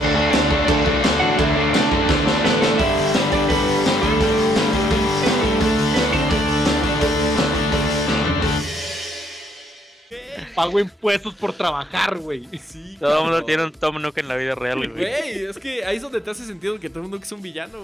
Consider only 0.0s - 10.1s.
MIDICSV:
0, 0, Header, 1, 6, 480
1, 0, Start_track
1, 0, Key_signature, 2, "major"
1, 0, Tempo, 351700
1, 1893, Time_signature, 4, 2, 24, 8
1, 13790, End_track
2, 0, Start_track
2, 0, Title_t, "Lead electric guitar"
2, 0, Program_c, 0, 29
2, 0, Note_on_c, 0, 62, 77
2, 0, Note_on_c, 0, 74, 104
2, 405, Note_off_c, 0, 74, 0
2, 421, Note_on_c, 0, 74, 96
2, 423, Note_off_c, 0, 62, 0
2, 455, Note_on_c, 0, 62, 78
2, 866, Note_off_c, 0, 74, 0
2, 882, Note_on_c, 0, 74, 78
2, 900, Note_off_c, 0, 62, 0
2, 925, Note_on_c, 0, 62, 69
2, 1352, Note_off_c, 0, 74, 0
2, 1375, Note_off_c, 0, 62, 0
2, 1632, Note_on_c, 0, 78, 90
2, 1659, Note_on_c, 0, 66, 79
2, 1879, Note_off_c, 0, 66, 0
2, 1879, Note_off_c, 0, 78, 0
2, 1879, Note_on_c, 0, 76, 100
2, 1901, Note_on_c, 0, 64, 76
2, 2120, Note_off_c, 0, 64, 0
2, 2121, Note_off_c, 0, 76, 0
2, 2121, Note_on_c, 0, 74, 87
2, 2145, Note_on_c, 0, 62, 67
2, 3332, Note_on_c, 0, 59, 85
2, 3334, Note_on_c, 0, 71, 91
2, 3523, Note_off_c, 0, 62, 0
2, 3555, Note_off_c, 0, 59, 0
2, 3561, Note_on_c, 0, 69, 100
2, 3566, Note_off_c, 0, 74, 0
2, 3577, Note_off_c, 0, 71, 0
2, 3581, Note_on_c, 0, 57, 79
2, 3792, Note_on_c, 0, 76, 107
2, 3800, Note_off_c, 0, 57, 0
2, 3813, Note_off_c, 0, 69, 0
2, 3819, Note_on_c, 0, 64, 85
2, 4248, Note_off_c, 0, 76, 0
2, 4262, Note_off_c, 0, 64, 0
2, 4539, Note_on_c, 0, 74, 91
2, 4568, Note_on_c, 0, 62, 73
2, 4751, Note_off_c, 0, 74, 0
2, 4756, Note_on_c, 0, 71, 86
2, 4774, Note_off_c, 0, 62, 0
2, 4788, Note_on_c, 0, 59, 64
2, 5210, Note_off_c, 0, 71, 0
2, 5226, Note_off_c, 0, 59, 0
2, 5480, Note_on_c, 0, 69, 93
2, 5513, Note_on_c, 0, 57, 75
2, 6449, Note_off_c, 0, 69, 0
2, 6449, Note_on_c, 0, 67, 93
2, 6872, Note_off_c, 0, 67, 0
2, 6888, Note_off_c, 0, 57, 0
2, 7143, Note_on_c, 0, 71, 87
2, 7188, Note_on_c, 0, 59, 73
2, 7381, Note_on_c, 0, 69, 90
2, 7403, Note_off_c, 0, 59, 0
2, 7405, Note_off_c, 0, 71, 0
2, 7420, Note_on_c, 0, 57, 75
2, 8086, Note_off_c, 0, 57, 0
2, 8107, Note_on_c, 0, 71, 90
2, 8139, Note_off_c, 0, 69, 0
2, 8156, Note_on_c, 0, 59, 68
2, 8358, Note_off_c, 0, 59, 0
2, 8358, Note_on_c, 0, 72, 86
2, 8367, Note_off_c, 0, 71, 0
2, 8398, Note_on_c, 0, 60, 65
2, 8586, Note_off_c, 0, 72, 0
2, 8586, Note_on_c, 0, 74, 73
2, 8609, Note_off_c, 0, 60, 0
2, 8636, Note_on_c, 0, 62, 58
2, 10969, Note_off_c, 0, 62, 0
2, 10999, Note_off_c, 0, 74, 0
2, 13790, End_track
3, 0, Start_track
3, 0, Title_t, "Distorted electric guitar"
3, 0, Program_c, 1, 30
3, 0, Note_on_c, 1, 66, 106
3, 660, Note_off_c, 1, 66, 0
3, 666, Note_on_c, 1, 66, 85
3, 1864, Note_off_c, 1, 66, 0
3, 1922, Note_on_c, 1, 66, 109
3, 2586, Note_off_c, 1, 66, 0
3, 2602, Note_on_c, 1, 66, 83
3, 3792, Note_off_c, 1, 66, 0
3, 13790, End_track
4, 0, Start_track
4, 0, Title_t, "Overdriven electric guitar"
4, 0, Program_c, 2, 29
4, 0, Note_on_c, 2, 50, 97
4, 0, Note_on_c, 2, 57, 101
4, 0, Note_on_c, 2, 62, 110
4, 196, Note_off_c, 2, 50, 0
4, 202, Note_on_c, 2, 50, 79
4, 210, Note_off_c, 2, 57, 0
4, 210, Note_off_c, 2, 62, 0
4, 215, Note_on_c, 2, 62, 90
4, 216, Note_on_c, 2, 57, 96
4, 418, Note_off_c, 2, 50, 0
4, 423, Note_on_c, 2, 50, 92
4, 435, Note_off_c, 2, 57, 0
4, 435, Note_off_c, 2, 62, 0
4, 441, Note_on_c, 2, 57, 88
4, 441, Note_on_c, 2, 62, 98
4, 684, Note_off_c, 2, 50, 0
4, 686, Note_off_c, 2, 57, 0
4, 689, Note_off_c, 2, 62, 0
4, 689, Note_on_c, 2, 50, 91
4, 691, Note_on_c, 2, 57, 98
4, 695, Note_on_c, 2, 62, 102
4, 903, Note_off_c, 2, 50, 0
4, 906, Note_off_c, 2, 57, 0
4, 920, Note_on_c, 2, 50, 110
4, 923, Note_on_c, 2, 57, 118
4, 925, Note_off_c, 2, 62, 0
4, 930, Note_on_c, 2, 62, 116
4, 1135, Note_off_c, 2, 50, 0
4, 1142, Note_off_c, 2, 57, 0
4, 1151, Note_on_c, 2, 50, 90
4, 1154, Note_off_c, 2, 62, 0
4, 1158, Note_on_c, 2, 57, 96
4, 1160, Note_on_c, 2, 62, 105
4, 1382, Note_off_c, 2, 50, 0
4, 1394, Note_off_c, 2, 57, 0
4, 1398, Note_on_c, 2, 50, 80
4, 1400, Note_off_c, 2, 62, 0
4, 1406, Note_on_c, 2, 62, 90
4, 1410, Note_on_c, 2, 57, 98
4, 1617, Note_off_c, 2, 50, 0
4, 1621, Note_off_c, 2, 57, 0
4, 1634, Note_on_c, 2, 50, 98
4, 1638, Note_on_c, 2, 57, 89
4, 1641, Note_off_c, 2, 62, 0
4, 1646, Note_on_c, 2, 62, 116
4, 1857, Note_off_c, 2, 50, 0
4, 1862, Note_off_c, 2, 57, 0
4, 1872, Note_off_c, 2, 62, 0
4, 1874, Note_on_c, 2, 50, 98
4, 1878, Note_on_c, 2, 57, 108
4, 1888, Note_on_c, 2, 62, 114
4, 2112, Note_off_c, 2, 50, 0
4, 2121, Note_off_c, 2, 57, 0
4, 2126, Note_off_c, 2, 62, 0
4, 2129, Note_on_c, 2, 50, 90
4, 2138, Note_on_c, 2, 57, 92
4, 2142, Note_on_c, 2, 62, 82
4, 2345, Note_off_c, 2, 50, 0
4, 2352, Note_off_c, 2, 57, 0
4, 2352, Note_off_c, 2, 62, 0
4, 2361, Note_on_c, 2, 50, 86
4, 2368, Note_on_c, 2, 57, 83
4, 2368, Note_on_c, 2, 62, 97
4, 2595, Note_off_c, 2, 50, 0
4, 2604, Note_off_c, 2, 57, 0
4, 2607, Note_off_c, 2, 62, 0
4, 2612, Note_on_c, 2, 50, 93
4, 2620, Note_on_c, 2, 57, 94
4, 2623, Note_on_c, 2, 62, 110
4, 2830, Note_off_c, 2, 50, 0
4, 2833, Note_off_c, 2, 57, 0
4, 2844, Note_off_c, 2, 62, 0
4, 2847, Note_on_c, 2, 50, 89
4, 2849, Note_on_c, 2, 57, 110
4, 2860, Note_on_c, 2, 62, 113
4, 3062, Note_off_c, 2, 50, 0
4, 3074, Note_off_c, 2, 62, 0
4, 3075, Note_off_c, 2, 57, 0
4, 3078, Note_on_c, 2, 50, 84
4, 3091, Note_on_c, 2, 62, 102
4, 3092, Note_on_c, 2, 57, 96
4, 3315, Note_off_c, 2, 50, 0
4, 3320, Note_off_c, 2, 57, 0
4, 3324, Note_off_c, 2, 62, 0
4, 3331, Note_on_c, 2, 50, 78
4, 3337, Note_on_c, 2, 57, 86
4, 3340, Note_on_c, 2, 62, 98
4, 3541, Note_off_c, 2, 50, 0
4, 3548, Note_off_c, 2, 57, 0
4, 3554, Note_off_c, 2, 62, 0
4, 3557, Note_on_c, 2, 50, 92
4, 3565, Note_on_c, 2, 57, 88
4, 3571, Note_on_c, 2, 62, 92
4, 3790, Note_off_c, 2, 50, 0
4, 3794, Note_off_c, 2, 57, 0
4, 3797, Note_off_c, 2, 62, 0
4, 3803, Note_on_c, 2, 43, 94
4, 3805, Note_on_c, 2, 50, 102
4, 3816, Note_on_c, 2, 55, 91
4, 4278, Note_off_c, 2, 50, 0
4, 4280, Note_off_c, 2, 43, 0
4, 4285, Note_on_c, 2, 43, 81
4, 4288, Note_off_c, 2, 55, 0
4, 4294, Note_on_c, 2, 50, 84
4, 4294, Note_on_c, 2, 55, 86
4, 4519, Note_off_c, 2, 50, 0
4, 4521, Note_off_c, 2, 43, 0
4, 4527, Note_on_c, 2, 43, 85
4, 4536, Note_on_c, 2, 50, 90
4, 4538, Note_off_c, 2, 55, 0
4, 4544, Note_on_c, 2, 55, 82
4, 4762, Note_off_c, 2, 43, 0
4, 4767, Note_off_c, 2, 50, 0
4, 4778, Note_on_c, 2, 43, 97
4, 4780, Note_off_c, 2, 55, 0
4, 4783, Note_on_c, 2, 50, 92
4, 4796, Note_on_c, 2, 55, 99
4, 5241, Note_off_c, 2, 43, 0
4, 5257, Note_off_c, 2, 50, 0
4, 5257, Note_on_c, 2, 43, 78
4, 5265, Note_off_c, 2, 55, 0
4, 5274, Note_on_c, 2, 50, 86
4, 5282, Note_on_c, 2, 55, 94
4, 5480, Note_off_c, 2, 43, 0
4, 5491, Note_off_c, 2, 50, 0
4, 5492, Note_off_c, 2, 55, 0
4, 5496, Note_on_c, 2, 43, 82
4, 5507, Note_on_c, 2, 50, 93
4, 5508, Note_on_c, 2, 55, 92
4, 5717, Note_off_c, 2, 43, 0
4, 5725, Note_off_c, 2, 50, 0
4, 5733, Note_on_c, 2, 43, 96
4, 5740, Note_off_c, 2, 55, 0
4, 5742, Note_on_c, 2, 50, 96
4, 5756, Note_on_c, 2, 55, 110
4, 6199, Note_off_c, 2, 43, 0
4, 6212, Note_off_c, 2, 50, 0
4, 6215, Note_on_c, 2, 43, 75
4, 6219, Note_off_c, 2, 55, 0
4, 6229, Note_on_c, 2, 50, 81
4, 6236, Note_on_c, 2, 55, 86
4, 6441, Note_off_c, 2, 43, 0
4, 6446, Note_off_c, 2, 50, 0
4, 6456, Note_off_c, 2, 55, 0
4, 6457, Note_on_c, 2, 43, 83
4, 6462, Note_on_c, 2, 50, 83
4, 6472, Note_on_c, 2, 55, 89
4, 6690, Note_off_c, 2, 43, 0
4, 6697, Note_off_c, 2, 50, 0
4, 6706, Note_off_c, 2, 55, 0
4, 6707, Note_on_c, 2, 43, 96
4, 6714, Note_on_c, 2, 50, 96
4, 6723, Note_on_c, 2, 55, 100
4, 7168, Note_off_c, 2, 43, 0
4, 7174, Note_off_c, 2, 50, 0
4, 7179, Note_off_c, 2, 55, 0
4, 7184, Note_on_c, 2, 43, 75
4, 7191, Note_on_c, 2, 50, 84
4, 7195, Note_on_c, 2, 55, 83
4, 7388, Note_off_c, 2, 43, 0
4, 7401, Note_off_c, 2, 50, 0
4, 7404, Note_on_c, 2, 43, 86
4, 7405, Note_off_c, 2, 55, 0
4, 7417, Note_on_c, 2, 50, 88
4, 7421, Note_on_c, 2, 55, 100
4, 7620, Note_off_c, 2, 50, 0
4, 7633, Note_off_c, 2, 43, 0
4, 7636, Note_on_c, 2, 50, 93
4, 7639, Note_off_c, 2, 55, 0
4, 7644, Note_on_c, 2, 57, 93
4, 7656, Note_on_c, 2, 62, 102
4, 8131, Note_off_c, 2, 50, 0
4, 8131, Note_off_c, 2, 57, 0
4, 8136, Note_on_c, 2, 50, 78
4, 8137, Note_off_c, 2, 62, 0
4, 8137, Note_on_c, 2, 57, 86
4, 8142, Note_on_c, 2, 62, 89
4, 8354, Note_off_c, 2, 50, 0
4, 8360, Note_on_c, 2, 50, 75
4, 8372, Note_off_c, 2, 57, 0
4, 8372, Note_off_c, 2, 62, 0
4, 8377, Note_on_c, 2, 57, 78
4, 8378, Note_on_c, 2, 62, 89
4, 8605, Note_off_c, 2, 50, 0
4, 8605, Note_off_c, 2, 57, 0
4, 8610, Note_on_c, 2, 57, 90
4, 8611, Note_off_c, 2, 62, 0
4, 8611, Note_on_c, 2, 50, 93
4, 8616, Note_on_c, 2, 62, 95
4, 9073, Note_off_c, 2, 50, 0
4, 9078, Note_on_c, 2, 50, 76
4, 9083, Note_off_c, 2, 57, 0
4, 9088, Note_on_c, 2, 57, 78
4, 9092, Note_off_c, 2, 62, 0
4, 9097, Note_on_c, 2, 62, 78
4, 9307, Note_off_c, 2, 50, 0
4, 9313, Note_on_c, 2, 50, 86
4, 9317, Note_off_c, 2, 57, 0
4, 9322, Note_on_c, 2, 57, 85
4, 9323, Note_off_c, 2, 62, 0
4, 9329, Note_on_c, 2, 62, 84
4, 9538, Note_off_c, 2, 50, 0
4, 9541, Note_off_c, 2, 57, 0
4, 9546, Note_off_c, 2, 62, 0
4, 9555, Note_on_c, 2, 50, 90
4, 9557, Note_on_c, 2, 57, 91
4, 9562, Note_on_c, 2, 62, 94
4, 10016, Note_off_c, 2, 50, 0
4, 10033, Note_off_c, 2, 57, 0
4, 10033, Note_on_c, 2, 50, 80
4, 10038, Note_off_c, 2, 62, 0
4, 10049, Note_on_c, 2, 57, 77
4, 10055, Note_on_c, 2, 62, 87
4, 10280, Note_off_c, 2, 50, 0
4, 10292, Note_off_c, 2, 57, 0
4, 10296, Note_on_c, 2, 50, 75
4, 10301, Note_off_c, 2, 62, 0
4, 10309, Note_on_c, 2, 57, 84
4, 10317, Note_on_c, 2, 62, 94
4, 10514, Note_off_c, 2, 50, 0
4, 10528, Note_off_c, 2, 57, 0
4, 10531, Note_on_c, 2, 50, 85
4, 10534, Note_off_c, 2, 62, 0
4, 10545, Note_on_c, 2, 57, 98
4, 10550, Note_on_c, 2, 62, 93
4, 10997, Note_off_c, 2, 50, 0
4, 10999, Note_off_c, 2, 57, 0
4, 11013, Note_off_c, 2, 62, 0
4, 11013, Note_on_c, 2, 50, 72
4, 11016, Note_on_c, 2, 57, 79
4, 11029, Note_on_c, 2, 62, 78
4, 11218, Note_off_c, 2, 50, 0
4, 11228, Note_off_c, 2, 57, 0
4, 11234, Note_on_c, 2, 50, 82
4, 11237, Note_off_c, 2, 62, 0
4, 11245, Note_on_c, 2, 57, 87
4, 11253, Note_on_c, 2, 62, 89
4, 11447, Note_off_c, 2, 50, 0
4, 11459, Note_off_c, 2, 57, 0
4, 11463, Note_on_c, 2, 50, 85
4, 11475, Note_off_c, 2, 62, 0
4, 11475, Note_on_c, 2, 57, 90
4, 11491, Note_on_c, 2, 62, 92
4, 11669, Note_off_c, 2, 50, 0
4, 11675, Note_off_c, 2, 57, 0
4, 11683, Note_off_c, 2, 62, 0
4, 13790, End_track
5, 0, Start_track
5, 0, Title_t, "Picked electric bass"
5, 0, Program_c, 3, 34
5, 0, Note_on_c, 3, 38, 103
5, 371, Note_off_c, 3, 38, 0
5, 440, Note_on_c, 3, 38, 96
5, 844, Note_off_c, 3, 38, 0
5, 929, Note_on_c, 3, 38, 86
5, 1130, Note_off_c, 3, 38, 0
5, 1170, Note_on_c, 3, 36, 87
5, 1371, Note_off_c, 3, 36, 0
5, 1406, Note_on_c, 3, 38, 94
5, 1608, Note_off_c, 3, 38, 0
5, 1651, Note_on_c, 3, 33, 93
5, 1851, Note_off_c, 3, 33, 0
5, 1889, Note_on_c, 3, 38, 103
5, 2090, Note_off_c, 3, 38, 0
5, 2123, Note_on_c, 3, 38, 94
5, 2326, Note_off_c, 3, 38, 0
5, 2366, Note_on_c, 3, 48, 100
5, 2568, Note_off_c, 3, 48, 0
5, 2612, Note_on_c, 3, 42, 94
5, 2811, Note_off_c, 3, 42, 0
5, 2856, Note_on_c, 3, 38, 94
5, 3253, Note_off_c, 3, 38, 0
5, 3334, Note_on_c, 3, 33, 91
5, 3732, Note_off_c, 3, 33, 0
5, 3815, Note_on_c, 3, 31, 84
5, 4046, Note_off_c, 3, 31, 0
5, 4058, Note_on_c, 3, 31, 85
5, 4285, Note_off_c, 3, 31, 0
5, 4293, Note_on_c, 3, 31, 85
5, 4525, Note_off_c, 3, 31, 0
5, 4533, Note_on_c, 3, 31, 82
5, 4765, Note_off_c, 3, 31, 0
5, 4774, Note_on_c, 3, 31, 78
5, 5005, Note_off_c, 3, 31, 0
5, 5020, Note_on_c, 3, 31, 84
5, 5248, Note_off_c, 3, 31, 0
5, 5256, Note_on_c, 3, 31, 82
5, 5486, Note_off_c, 3, 31, 0
5, 5500, Note_on_c, 3, 38, 90
5, 5729, Note_off_c, 3, 38, 0
5, 5743, Note_on_c, 3, 31, 85
5, 5955, Note_off_c, 3, 31, 0
5, 5963, Note_on_c, 3, 31, 83
5, 6200, Note_off_c, 3, 31, 0
5, 6211, Note_on_c, 3, 31, 90
5, 6444, Note_off_c, 3, 31, 0
5, 6457, Note_on_c, 3, 31, 86
5, 6687, Note_off_c, 3, 31, 0
5, 6697, Note_on_c, 3, 31, 90
5, 6914, Note_off_c, 3, 31, 0
5, 6922, Note_on_c, 3, 31, 84
5, 7159, Note_off_c, 3, 31, 0
5, 7167, Note_on_c, 3, 31, 82
5, 7402, Note_off_c, 3, 31, 0
5, 7417, Note_on_c, 3, 31, 86
5, 7647, Note_off_c, 3, 31, 0
5, 7654, Note_on_c, 3, 38, 84
5, 7873, Note_off_c, 3, 38, 0
5, 7881, Note_on_c, 3, 38, 92
5, 8110, Note_off_c, 3, 38, 0
5, 8119, Note_on_c, 3, 38, 85
5, 8357, Note_off_c, 3, 38, 0
5, 8372, Note_on_c, 3, 38, 83
5, 8600, Note_off_c, 3, 38, 0
5, 8608, Note_on_c, 3, 38, 81
5, 8842, Note_off_c, 3, 38, 0
5, 8850, Note_on_c, 3, 38, 84
5, 9083, Note_off_c, 3, 38, 0
5, 9089, Note_on_c, 3, 38, 85
5, 9323, Note_off_c, 3, 38, 0
5, 9330, Note_on_c, 3, 33, 79
5, 9563, Note_off_c, 3, 33, 0
5, 9572, Note_on_c, 3, 38, 83
5, 9805, Note_off_c, 3, 38, 0
5, 9815, Note_on_c, 3, 38, 82
5, 10046, Note_off_c, 3, 38, 0
5, 10062, Note_on_c, 3, 38, 84
5, 10286, Note_off_c, 3, 38, 0
5, 10294, Note_on_c, 3, 38, 80
5, 10525, Note_off_c, 3, 38, 0
5, 10536, Note_on_c, 3, 38, 85
5, 10766, Note_off_c, 3, 38, 0
5, 10784, Note_on_c, 3, 38, 78
5, 11010, Note_off_c, 3, 38, 0
5, 11026, Note_on_c, 3, 38, 79
5, 11244, Note_off_c, 3, 38, 0
5, 11252, Note_on_c, 3, 38, 78
5, 11485, Note_off_c, 3, 38, 0
5, 11500, Note_on_c, 3, 38, 79
5, 11719, Note_off_c, 3, 38, 0
5, 13790, End_track
6, 0, Start_track
6, 0, Title_t, "Drums"
6, 447, Note_on_c, 9, 49, 64
6, 459, Note_on_c, 9, 38, 108
6, 584, Note_off_c, 9, 49, 0
6, 596, Note_off_c, 9, 38, 0
6, 691, Note_on_c, 9, 36, 91
6, 827, Note_off_c, 9, 36, 0
6, 932, Note_on_c, 9, 36, 127
6, 936, Note_on_c, 9, 49, 71
6, 1069, Note_off_c, 9, 36, 0
6, 1073, Note_off_c, 9, 49, 0
6, 1172, Note_on_c, 9, 36, 100
6, 1309, Note_off_c, 9, 36, 0
6, 1415, Note_on_c, 9, 49, 67
6, 1427, Note_on_c, 9, 38, 120
6, 1552, Note_off_c, 9, 49, 0
6, 1564, Note_off_c, 9, 38, 0
6, 1893, Note_on_c, 9, 36, 117
6, 1895, Note_on_c, 9, 49, 63
6, 2029, Note_off_c, 9, 36, 0
6, 2031, Note_off_c, 9, 49, 0
6, 2372, Note_on_c, 9, 49, 62
6, 2385, Note_on_c, 9, 38, 107
6, 2509, Note_off_c, 9, 49, 0
6, 2521, Note_off_c, 9, 38, 0
6, 2614, Note_on_c, 9, 36, 90
6, 2751, Note_off_c, 9, 36, 0
6, 2851, Note_on_c, 9, 36, 123
6, 2855, Note_on_c, 9, 38, 76
6, 2988, Note_off_c, 9, 36, 0
6, 2992, Note_off_c, 9, 38, 0
6, 3098, Note_on_c, 9, 38, 77
6, 3234, Note_off_c, 9, 38, 0
6, 3345, Note_on_c, 9, 38, 102
6, 3481, Note_off_c, 9, 38, 0
6, 3577, Note_on_c, 9, 38, 97
6, 3713, Note_off_c, 9, 38, 0
6, 3809, Note_on_c, 9, 46, 77
6, 3815, Note_on_c, 9, 36, 110
6, 3945, Note_off_c, 9, 46, 0
6, 3951, Note_off_c, 9, 36, 0
6, 4059, Note_on_c, 9, 46, 55
6, 4196, Note_off_c, 9, 46, 0
6, 4282, Note_on_c, 9, 46, 67
6, 4294, Note_on_c, 9, 38, 100
6, 4418, Note_off_c, 9, 46, 0
6, 4431, Note_off_c, 9, 38, 0
6, 4526, Note_on_c, 9, 46, 55
6, 4535, Note_on_c, 9, 36, 87
6, 4663, Note_off_c, 9, 46, 0
6, 4671, Note_off_c, 9, 36, 0
6, 4776, Note_on_c, 9, 46, 77
6, 4777, Note_on_c, 9, 36, 108
6, 4912, Note_off_c, 9, 46, 0
6, 4913, Note_off_c, 9, 36, 0
6, 5018, Note_on_c, 9, 46, 54
6, 5154, Note_off_c, 9, 46, 0
6, 5258, Note_on_c, 9, 46, 68
6, 5270, Note_on_c, 9, 38, 107
6, 5395, Note_off_c, 9, 46, 0
6, 5407, Note_off_c, 9, 38, 0
6, 5494, Note_on_c, 9, 46, 49
6, 5498, Note_on_c, 9, 36, 82
6, 5631, Note_off_c, 9, 46, 0
6, 5634, Note_off_c, 9, 36, 0
6, 5740, Note_on_c, 9, 36, 104
6, 5740, Note_on_c, 9, 46, 67
6, 5876, Note_off_c, 9, 46, 0
6, 5877, Note_off_c, 9, 36, 0
6, 5975, Note_on_c, 9, 46, 55
6, 6111, Note_off_c, 9, 46, 0
6, 6217, Note_on_c, 9, 46, 69
6, 6229, Note_on_c, 9, 38, 90
6, 6353, Note_off_c, 9, 46, 0
6, 6365, Note_off_c, 9, 38, 0
6, 6453, Note_on_c, 9, 46, 59
6, 6457, Note_on_c, 9, 36, 79
6, 6590, Note_off_c, 9, 46, 0
6, 6594, Note_off_c, 9, 36, 0
6, 6698, Note_on_c, 9, 46, 80
6, 6699, Note_on_c, 9, 36, 114
6, 6835, Note_off_c, 9, 36, 0
6, 6835, Note_off_c, 9, 46, 0
6, 6939, Note_on_c, 9, 46, 59
6, 7076, Note_off_c, 9, 46, 0
6, 7174, Note_on_c, 9, 46, 75
6, 7187, Note_on_c, 9, 38, 103
6, 7311, Note_off_c, 9, 46, 0
6, 7323, Note_off_c, 9, 38, 0
6, 7417, Note_on_c, 9, 36, 83
6, 7425, Note_on_c, 9, 46, 52
6, 7553, Note_off_c, 9, 36, 0
6, 7562, Note_off_c, 9, 46, 0
6, 7648, Note_on_c, 9, 46, 72
6, 7654, Note_on_c, 9, 36, 103
6, 7785, Note_off_c, 9, 46, 0
6, 7791, Note_off_c, 9, 36, 0
6, 7897, Note_on_c, 9, 46, 57
6, 8033, Note_off_c, 9, 46, 0
6, 8133, Note_on_c, 9, 46, 70
6, 8146, Note_on_c, 9, 38, 105
6, 8270, Note_off_c, 9, 46, 0
6, 8282, Note_off_c, 9, 38, 0
6, 8369, Note_on_c, 9, 46, 53
6, 8371, Note_on_c, 9, 36, 85
6, 8506, Note_off_c, 9, 46, 0
6, 8508, Note_off_c, 9, 36, 0
6, 8601, Note_on_c, 9, 46, 74
6, 8609, Note_on_c, 9, 36, 114
6, 8737, Note_off_c, 9, 46, 0
6, 8745, Note_off_c, 9, 36, 0
6, 8842, Note_on_c, 9, 46, 50
6, 8978, Note_off_c, 9, 46, 0
6, 9078, Note_on_c, 9, 46, 71
6, 9090, Note_on_c, 9, 38, 101
6, 9214, Note_off_c, 9, 46, 0
6, 9227, Note_off_c, 9, 38, 0
6, 9323, Note_on_c, 9, 46, 50
6, 9330, Note_on_c, 9, 36, 74
6, 9460, Note_off_c, 9, 46, 0
6, 9466, Note_off_c, 9, 36, 0
6, 9568, Note_on_c, 9, 46, 67
6, 9572, Note_on_c, 9, 36, 97
6, 9704, Note_off_c, 9, 46, 0
6, 9709, Note_off_c, 9, 36, 0
6, 9808, Note_on_c, 9, 46, 47
6, 9944, Note_off_c, 9, 46, 0
6, 10066, Note_on_c, 9, 46, 60
6, 10078, Note_on_c, 9, 38, 102
6, 10203, Note_off_c, 9, 46, 0
6, 10215, Note_off_c, 9, 38, 0
6, 10296, Note_on_c, 9, 36, 74
6, 10301, Note_on_c, 9, 46, 51
6, 10433, Note_off_c, 9, 36, 0
6, 10438, Note_off_c, 9, 46, 0
6, 10539, Note_on_c, 9, 36, 106
6, 10540, Note_on_c, 9, 46, 77
6, 10675, Note_off_c, 9, 36, 0
6, 10677, Note_off_c, 9, 46, 0
6, 10781, Note_on_c, 9, 46, 53
6, 10918, Note_off_c, 9, 46, 0
6, 11025, Note_on_c, 9, 38, 51
6, 11161, Note_off_c, 9, 38, 0
6, 11264, Note_on_c, 9, 43, 74
6, 11400, Note_off_c, 9, 43, 0
6, 11497, Note_on_c, 9, 36, 93
6, 11505, Note_on_c, 9, 46, 73
6, 11633, Note_off_c, 9, 36, 0
6, 11642, Note_off_c, 9, 46, 0
6, 13790, End_track
0, 0, End_of_file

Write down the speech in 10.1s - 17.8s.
Pago impuestos por trabajar, güey. Sí, Todo el mundo tiene un Tom Nook en la vida real, güey. Güey, es que ahí es donde te hace sentido que Tom Nook es un villano,